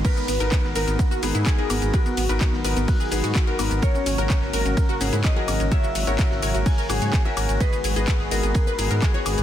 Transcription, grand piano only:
\new Staff \with { instrumentName = "Grand piano" } { \time 4/4 \key gis \minor \tempo 4 = 127 <b dis' ais'>8 r16 <b dis' ais'>8. <b dis' ais'>4 <b dis' gis'>8. <b dis' ais'>8. | <b dis' ais'>8 r16 <b dis' ais'>8. <b dis' ais'>4 <b dis' gis'>8. <b dis' ais'>8. | <cis' fis' ais'>8 r16 <cis' fis' ais'>8. <cis' fis' ais'>4 <cis' fis' gis'>8. <cis' fis' ais'>8. | <fis' ais'>8 r16 <cis' fis' ais'>8. <cis' fis' ais'>4 <cis' fis' gis'>8. <cis' fis' ais'>8. |
<b fis' gis'>8 r16 <b fis' gis'>8. <b fis' gis'>4 <b fis' gis'>8. <b fis' gis'>8. | }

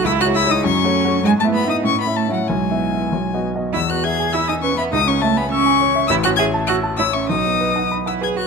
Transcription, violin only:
\new Staff \with { instrumentName = "Violin" } { \time 2/4 \key e \major \tempo 4 = 100 e'''16 fis'''16 e'''16 dis'''16 cis'''4 | gis''16 a''16 b''16 dis'''16 cis'''16 b''16 a''16 fis''16 | gis''4. r8 | e'''16 fis'''16 gis'''8 e'''16 dis'''16 cis'''16 b''16 |
dis'''16 cis'''16 a''16 b''16 cis'''4 | e'''16 fis'''16 gis'''8 fis'''8 e'''16 cis'''16 | dis'''4 r16 e'''16 gis'''16 fis'''16 | }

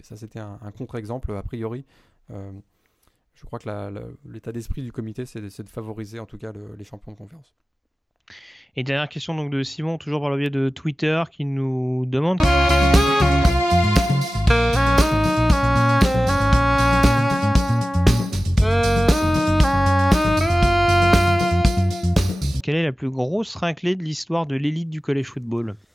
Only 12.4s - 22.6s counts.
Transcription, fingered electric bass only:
\new Staff \with { instrumentName = "Fingered electric bass" } { \clef bass \time 4/4 \key ges \lydian \tempo 4 = 117 des,8 des,8. r16 des,8 c,16 r16 f,16 aes,16 r16 des16 r16 aes,,16 | bes,,8 bes,,8 r16 aes,,16 r16 bes,,16 r16 bes,,16 bes,8 r16 bes,,16 ges,,16 aes,,16 | bes,,8 bes,,8 bes,8 r16 aes,16 r16 bes,16 r16 f,16 bes,16 r16 ges,,16 f,,16 | ges,,8 ges,,8 r16 f,,16 r16 ges,,16 r16 ges,,16 ges,8 r16 aes,,16 ges,,16 f,,16 |
ges,,8 ges,,8 ges,8 r16 f,16 r16 ges,16 r16 f,16 ges,16 r16 des,16 c,16 | }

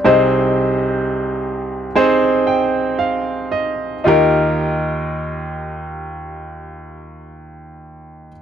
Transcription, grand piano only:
<<
  \new Staff \with { instrumentName = "Grand piano" } { \time 4/4 \key ees \major \tempo 4 = 54 << { r2 r8 g''8 f''8 ees''8 | r1 | } \\ { <c' ees' aes' c''>2 <c' ees' aes' c''>2 | <ees' f' g' bes'>1 | } >> }
  \new Staff \with { instrumentName = "Grand piano" } { \clef bass \time 4/4 \key ees \major <c, c>1 | ees,1 | }
>>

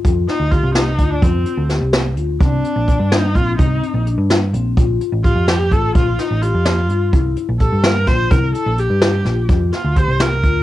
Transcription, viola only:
\new Staff \with { instrumentName = "Viola" } { \time 5/8 \key f \mixolydian \tempo 4 = 127 r8 ees'8 f'8 ees'8. d'16 | c'4 r4. | d'4. ees'8 f'8 | ees'4 r4. |
r4 f'8 g'8 a'8 | f'8 ees'8 f'4. | r4 a'8 bes'8 c''8 | bes'8 a'8 g'4. |
r8 f'8 c''8 bes'4 | }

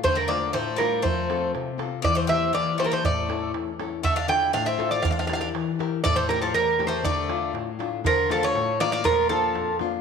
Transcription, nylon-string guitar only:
\new Staff \with { instrumentName = "Nylon-string guitar" } { \time 2/4 \key d \minor \tempo 4 = 120 d8 <a d' f'>8 a,8 <a d' f'>8 | f8 <c' f' a'>8 c8 <c' f' a'>8 | e8 <bes e' g'>8 e8 <bes e' g'>8 | a,8 <cis' e' a'>8 e,8 <cis' e' a'>8 |
d8 <d' f' a'>8 a,8 <d' f' a'>8 | e8 <e' g' bes'>8 e8 <e' g' bes'>8 | a,8 <a cis' g'>8 e,8 <a cis' g'>8 | d8 <a d' f'>8 a,8 <a d' f'>8 |
d8 <a d' f'>8 a,8 <a d' f'>8 | bes,8 <bes d' f'>8 f,8 <bes d' f'>8 | }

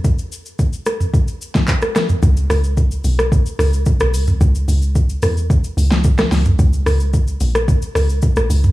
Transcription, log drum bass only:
\new Staff \with { instrumentName = "Log drum bass" } { \clef bass \time 4/4 \key cis \dorian \tempo 4 = 110 r1 | cis,8 cis,4 b,,8. r16 cis,8 r16 b,,16 cis,8 | cis,8 cis,4 e,8. r16 cis,4 cis,8 | cis,8 cis,4 ais,,8. r16 cis,8 r16 ais,,16 cis,8 | }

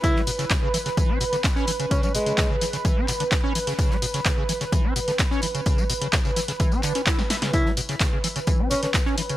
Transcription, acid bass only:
\new Staff \with { instrumentName = "Acid bass" } { \clef bass \time 4/4 \key cis \phrygian \tempo 4 = 128 cis16 gis16 b,16 cis16 cis16 cis16 e16 cis16 e16 cis'16 b,16 d16 cis'16 cis'16 e16 cis16 | cis16 gis16 b,16 cis16 cis16 cis16 e16 cis16 e16 cis'16 b,16 d16 cis'16 cis'16 e16 cis16 | cis16 gis16 b,16 cis16 cis16 cis16 e16 cis16 e16 cis'16 b,16 d16 cis'16 cis'16 e16 cis16 | cis16 gis16 b,16 cis16 cis16 cis16 e16 cis16 e16 cis'16 d16 cis'16 e'16 cis16 e'16 cis16 |
cis16 gis16 b,16 cis16 cis16 cis16 e16 cis16 e16 cis'16 b,16 d16 cis'16 cis'16 e16 cis16 | }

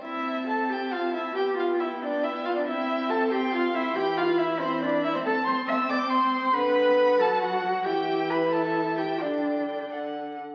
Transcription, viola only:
\new Staff \with { instrumentName = "Viola" } { \clef bass \time 6/8 \key c \major \tempo 4. = 92 c'2. | b2. | c'2. | e2. |
\key d \mixolydian c'2. | d4. fis4. | e2. | d4. d4 r8 | }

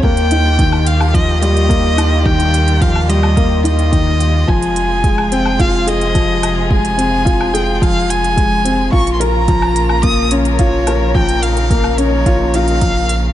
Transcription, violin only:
\new Staff \with { instrumentName = "Violin" } { \time 4/4 \key f \minor \tempo 4 = 108 g''4. f''8 ees''8 ees''4. | g''4 f''8 ees''4 ees''4. | aes''4. g''8 f''8 ees''4. | aes''4. g''16. g''32 f''8 aes''4. |
des'''16. c'''32 bes''4. ees'''8 des''4. | g''8 f''4 des''4 f''4. | }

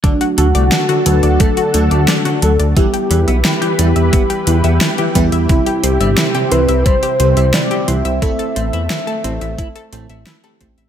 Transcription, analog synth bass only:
\new Staff \with { instrumentName = "Analog synth bass" } { \clef bass \time 4/4 \key d \mixolydian \tempo 4 = 88 r8 d,16 c,16 r8 d,16 d,16 r8 d,16 d,16 r8 d,16 d,16 | r8 e,16 b,,16 r8 e,16 e,16 r8 e,16 e,16 r8 e,16 e,16 | r8 c,16 g,,16 r8 c,16 c,16 r8 c,16 c,16 r8 c,16 c,16 | r8 a,,16 e,16 r8 a,,16 a,,16 r8 a,,16 a,,16 r8 a,,16 a,,16 | }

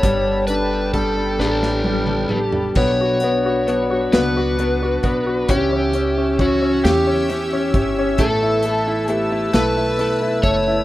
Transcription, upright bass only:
\new Staff \with { instrumentName = "Upright bass" } { \clef bass \time 6/8 \key b \minor \tempo 4. = 44 g,,4. a,,4 a,,8 | b,,4. cis,4 b,,8 | cis,4. e,4 g,,8 | a,,4. b,,4 fis,,8 | }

